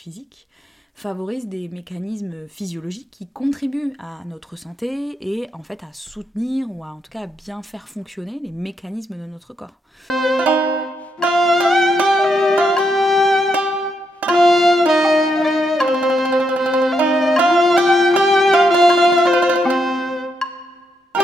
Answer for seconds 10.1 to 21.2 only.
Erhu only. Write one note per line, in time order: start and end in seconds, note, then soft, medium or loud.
10.10 10.84 C5 medium
11.24 11.65 F5 medium
11.63 12.01 G5 medium
12.03 12.26 G5 medium
12.24 12.62 D#5 medium
12.61 12.78 F5 medium
12.80 13.88 G5 medium
14.32 14.84 F5 loud
14.89 15.40 D#5 medium
15.44 15.84 D#5 medium
15.82 16.59 C5 medium
16.59 16.94 C5 medium
16.92 17.03 F5 medium
17.01 17.40 D#5 medium
17.39 17.78 F5 medium
17.77 18.13 G5 loud
18.14 18.56 G5 medium
18.54 18.70 F5 medium
18.70 19.29 F5 loud
19.27 19.64 C5 medium
19.65 20.19 C5 medium
21.17 21.23 G5 medium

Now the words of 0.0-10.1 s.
physiques, favorise des mécanismes physiologiques qui contribuent à notre santé et en fait à soutenir ou à en tout cas à bien faire fonctionner les mécanismes de notre corps.